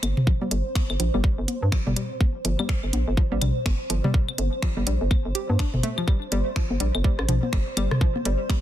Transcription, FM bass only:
0.03 0.13 G1 medium
0.51 0.62 G1 loud
0.90 0.97 G1 medium
1.00 1.10 A#1 medium
1.14 1.21 G1 loud
1.38 1.45 G1 loud
1.63 1.70 G2 medium
1.87 1.94 G1 loud
2.45 2.55 G1 loud
2.83 2.91 G1 medium
2.93 3.04 A#1 medium
3.08 3.15 G1 loud
3.32 3.39 A1 loud
3.42 3.52 A#1 medium
3.66 3.76 G1 medium
3.90 4.01 G1 medium
4.38 4.49 G1 loud
4.77 4.84 G1 medium
4.87 4.97 A#1 medium
5.01 5.08 G1 loud
5.25 5.33 G1 medium
5.50 5.57 G2 medium
5.74 5.81 G1 loud
6.32 6.43 G1 medium
6.71 6.78 G1 medium
6.80 6.91 A#1 loud
6.95 7.02 G1 loud
7.19 7.26 A1 loud
7.29 7.39 A#1 medium
7.53 7.63 G1 medium
7.77 7.88 G1 medium
8.25 8.36 G1 loud

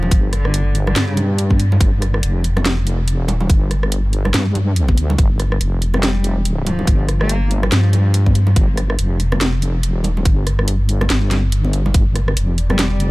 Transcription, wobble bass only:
0.11 0.95 G1 medium
0.96 1.79 G2 loud
1.81 2.21 G1 medium
2.23 3.11 F1 loud
3.11 3.36 E1 loud
3.36 3.48 D#1 loud
3.50 4.33 G1 medium
4.34 4.96 G2 loud
4.97 5.17 D2 loud
5.18 5.59 G1 medium
5.61 6.86 F1 medium
6.87 7.70 G1 medium
7.72 8.55 G2 medium
8.56 8.97 G1 medium
8.99 9.87 F1 loud
9.87 10.12 E1 loud
10.12 10.24 D#1 loud
10.25 11.09 G1 medium
11.10 11.93 G1 loud
11.94 12.35 G1 loud
12.37 13.10 F1 loud

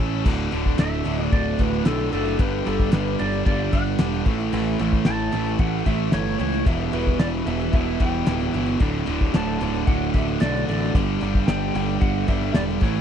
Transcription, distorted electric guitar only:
0.00 0.25 A3 medium
0.00 0.26 C#4 medium
0.00 0.25 E4 medium
0.00 0.26 A4 medium
0.25 0.50 D2 medium
0.25 0.51 A2 medium
0.25 0.51 D3 loud
0.52 0.77 D2 medium
0.52 0.78 A2 medium
0.52 0.78 D3 loud
0.78 1.04 D2 medium
0.78 1.04 A2 loud
0.78 1.04 D3 loud
1.05 1.30 D2 medium
1.05 1.30 A2 medium
1.05 1.31 D3 medium
1.32 1.58 D2 loud
1.32 1.58 A2 loud
1.32 1.59 D3 loud
1.59 1.83 D2 loud
1.59 1.84 A2 loud
1.59 1.85 D3 loud
1.85 2.11 D2 medium
1.85 2.11 A2 medium
1.85 2.12 D3 medium
2.12 2.37 D2 medium
2.12 2.38 A2 medium
2.12 2.38 D3 medium
2.38 2.65 G2 medium
2.38 2.65 D3 medium
2.38 2.65 G3 medium
2.66 2.92 G2 medium
2.66 2.92 D3 medium
2.66 2.93 G3 loud
2.93 3.19 G2 loud
2.93 3.19 D3 medium
2.93 3.19 G3 loud
3.20 3.45 G2 medium
3.20 3.46 D3 medium
3.20 3.46 G3 medium
3.46 3.71 G2 loud
3.46 3.72 D3 loud
3.46 3.73 G3 loud
3.73 3.98 G2 medium
3.73 3.98 D3 loud
3.73 3.99 G3 loud
3.99 4.25 G2 medium
3.99 4.25 D3 medium
3.99 4.25 G3 medium
4.26 4.51 A2 loud
4.26 4.52 E3 loud
4.26 4.52 A3 loud
4.52 4.78 A2 medium
4.52 4.79 E3 loud
4.52 4.79 A3 medium
4.79 5.05 A2 medium
4.79 5.06 E3 medium
4.79 5.06 A3 loud
5.06 5.31 A2 medium
5.06 5.32 E3 loud
5.06 5.31 A3 medium
5.32 5.58 A2 medium
5.32 5.58 E3 medium
5.32 5.59 A3 medium
5.59 5.84 A2 loud
5.59 5.85 E3 loud
5.59 5.85 A3 loud
5.85 6.11 A2 medium
5.85 6.12 E3 medium
5.85 6.12 A3 loud
6.12 6.38 A2 medium
6.12 6.38 E3 medium
6.12 6.38 A3 loud
6.39 6.65 A2 medium
6.39 6.65 E3 loud
6.39 6.65 A3 medium
6.66 6.92 E2 medium
6.66 6.92 B2 loud
6.66 6.93 E3 loud
6.93 7.18 E2 medium
6.93 7.19 B2 loud
6.93 7.19 E3 loud
7.20 7.45 E2 loud
7.20 7.46 B2 loud
7.20 7.46 E3 medium
7.46 7.72 E2 medium
7.46 7.72 B2 medium
7.46 7.73 E3 medium
7.73 7.99 E2 medium
7.73 8.00 B2 loud
7.73 8.00 E3 loud
8.00 8.25 E2 loud
8.00 8.26 B2 medium
8.00 8.27 E3 medium
8.27 8.52 E2 medium
8.27 8.53 B2 medium
8.27 8.53 E3 loud
8.53 8.79 E2 medium
8.53 8.79 B2 loud
8.53 8.79 E3 medium
8.80 9.05 D2 medium
8.80 9.05 A2 medium
8.80 9.05 D3 loud
9.06 9.31 D2 medium
9.06 9.32 A2 loud
9.06 9.32 D3 medium
9.32 9.58 D2 loud
9.32 9.59 A2 medium
9.32 9.59 D3 loud
9.59 9.85 D2 medium
9.59 9.86 A2 medium
9.59 9.86 D3 medium
9.87 10.13 D2 loud
9.87 10.13 A2 loud
9.87 10.14 D3 loud
10.14 10.39 D2 medium
10.14 10.40 A2 loud
10.14 10.40 D3 loud
10.41 10.67 D2 medium
10.41 10.67 A2 medium
10.41 10.68 D3 loud
10.68 10.93 D2 medium
10.68 10.93 A2 medium
10.68 10.93 D3 medium
10.94 11.19 G2 medium
10.94 11.20 D3 medium
10.94 11.20 G3 medium
11.20 11.45 G2 medium
11.20 11.46 D3 medium
11.20 11.46 G3 medium
11.47 11.73 G2 medium
11.47 11.74 D3 medium
11.47 11.74 G3 loud
11.74 12.00 G2 medium
11.74 12.01 D3 medium
11.74 12.01 G3 medium
12.01 12.27 G2 loud
12.01 12.27 D3 loud
12.01 12.27 G3 loud
12.28 12.53 G2 loud
12.28 12.53 D3 loud
12.28 12.54 G3 loud
12.54 12.80 G2 medium
12.54 12.80 D3 medium
12.54 12.80 G3 medium
12.82 13.01 A2 loud
12.82 13.01 E3 loud
12.82 13.01 A3 loud

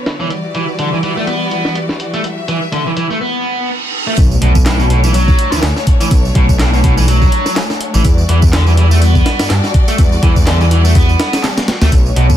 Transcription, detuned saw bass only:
4.18 4.36 B1 loud
4.42 5.34 B1 medium
5.53 5.61 D2 soft
5.63 5.73 D2 medium
6.11 6.30 B1 loud
6.35 7.28 B1 medium
7.95 8.02 A1 medium
8.05 8.23 E2 loud
8.29 9.21 E2 medium
9.40 9.48 G2 soft
9.50 9.60 G2 medium
9.99 10.17 E2 loud
10.23 11.15 E2 medium
11.82 11.89 D2 loud
11.92 12.11 B1 loud
12.16 12.36 B1 medium

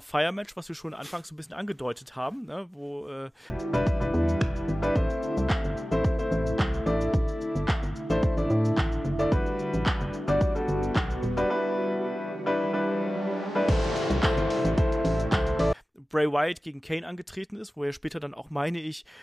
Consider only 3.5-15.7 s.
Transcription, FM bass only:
3.74 3.84 E1 medium
4.01 4.11 E1 loud
4.14 4.35 E2 loud
4.41 4.63 E1 loud
4.68 4.90 G#1 medium
4.96 5.07 A1 loud
5.37 5.47 C2 medium
5.64 5.75 G1 medium
5.92 6.02 A1 medium
6.32 6.53 A1 loud
6.59 6.81 C2 loud
6.86 7.08 A1 loud
7.14 7.25 A1 loud
7.55 7.66 G1 medium
7.83 7.93 G1 medium
8.10 8.20 A1 medium
8.37 8.47 A1 loud
8.50 8.72 A2 medium
8.77 8.99 A1 loud
9.05 9.26 F#1 medium
9.32 9.43 G1 loud
9.74 9.84 A1 medium
10.01 10.11 F#1 medium
10.28 10.38 G1 medium
10.68 10.90 G1 medium
10.95 11.17 B1 loud
11.23 11.44 D#1 medium
13.68 13.80 A1 loud
14.10 14.20 C2 medium
14.37 14.47 G1 medium
14.64 14.75 A1 medium
15.05 15.26 A1 loud
15.32 15.54 C2 loud
15.59 15.73 A1 loud

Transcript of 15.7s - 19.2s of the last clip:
Bray Wyatt gegen Kane angetreten ist, wo er später dann auch, meine ich,